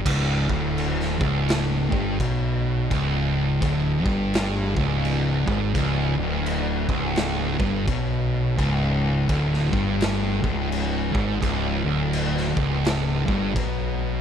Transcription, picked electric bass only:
0.06 0.46 C#1 medium
0.50 1.17 D1 loud
1.21 1.88 C#1 medium
1.92 2.18 G1 loud
2.20 2.87 B1 loud
2.91 3.58 C#1 medium
3.62 4.02 D1 loud
4.06 4.72 G1 loud
4.76 5.43 C#1 medium
5.47 5.73 G#1 loud
5.75 6.15 C#1 medium
6.17 6.84 D1 loud
6.89 7.56 C#1 medium
7.60 7.85 G1 loud
7.88 8.54 B1 medium
8.58 9.25 C#1 medium
9.29 9.69 D1 medium
9.73 10.40 G1 medium
10.44 11.11 C#1 medium
11.15 11.40 G#1 medium
11.42 11.82 C#1 medium
11.84 12.52 D1 loud
12.57 13.24 C#1 medium
13.28 13.54 G1 loud
13.56 14.20 B1 medium

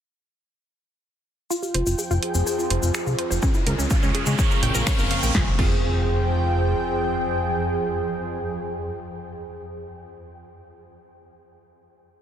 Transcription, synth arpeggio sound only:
1.50 1.56 F4 loud
1.62 1.71 G4 medium
1.74 1.86 C5 loud
1.86 1.95 F4 medium
1.98 2.04 G#4 medium
2.11 2.16 F4 loud
2.23 2.28 C5 medium
2.35 2.43 C4 medium
2.47 2.55 G#4 medium
2.59 2.67 F4 medium
2.70 2.82 C5 medium
2.83 2.91 F4 medium
2.94 3.00 G#4 medium
3.07 3.12 F4 medium
3.18 3.24 C5 medium
3.31 3.39 C5 medium
3.42 3.48 C#4 loud
3.55 3.63 E4 medium
3.67 3.78 A#4 loud
3.79 3.87 C#4 medium
3.90 3.96 F4 medium
4.03 4.08 C#4 loud
4.15 4.20 G#4 medium
4.27 4.35 G#3 medium
4.39 4.47 C#5 medium
4.51 4.59 A#4 medium
4.63 4.74 G5 loud
4.75 4.83 A#4 medium
4.87 4.92 C#5 medium
4.99 5.04 A#4 medium
5.11 5.16 F5 medium
5.23 5.31 G5 medium
5.35 5.48 F4 loud
5.59 5.72 F4 medium

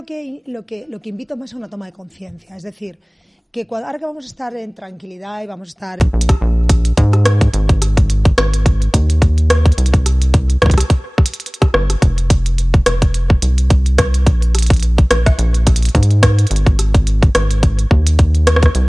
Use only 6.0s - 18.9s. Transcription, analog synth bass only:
6.13 6.35 A#1 medium
6.41 6.92 A#1 loud
6.97 7.48 G#2 loud
7.53 8.33 G#1 loud
8.38 8.89 G#1 medium
8.94 9.73 D#2 medium
9.78 10.57 C2 medium
10.62 10.84 C2 medium
11.74 11.96 G1 loud
12.02 12.81 F1 loud
12.86 13.37 F1 medium
13.42 14.28 C2 medium
14.26 15.05 A#1 medium
15.11 15.32 A#1 medium
15.39 15.90 A#1 loud
15.95 16.46 G#2 loud
16.51 17.30 G#1 loud
17.35 17.86 G#1 medium
17.91 18.70 D#2 medium
18.75 18.88 C2 medium

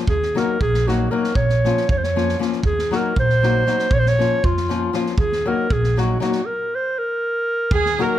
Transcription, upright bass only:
0.07 0.39 D#2 medium
0.61 1.06 A#1 medium
1.35 1.68 A#1 medium
1.88 2.33 F2 medium
2.62 2.95 D#2 medium
3.16 3.61 A#1 medium
3.90 4.22 A#1 medium
4.44 4.88 F2 medium
5.17 5.49 D#2 medium
5.71 6.15 A#1 medium
7.72 8.03 D#2 medium

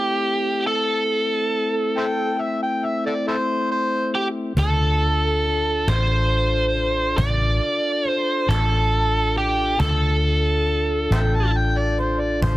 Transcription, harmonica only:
1.98 2.04 C5 medium
1.98 2.06 E5 medium
1.98 2.43 G5 medium
2.41 2.60 E5 medium
2.62 2.87 G5 medium
2.85 3.04 E5 medium
3.06 3.14 A4 soft
3.06 3.25 D5 medium
3.28 3.35 E4 soft
3.28 3.36 A4 soft
3.28 3.69 C5 medium
3.71 4.13 C5 medium
11.13 11.20 C5 soft
11.13 11.21 E5 soft
11.13 11.37 G5 medium
11.36 11.58 A5 medium
11.57 11.79 G5 medium
11.77 12.01 D5 medium
11.99 12.21 C5 medium
12.20 12.41 D5 medium
12.42 12.56 C5 medium

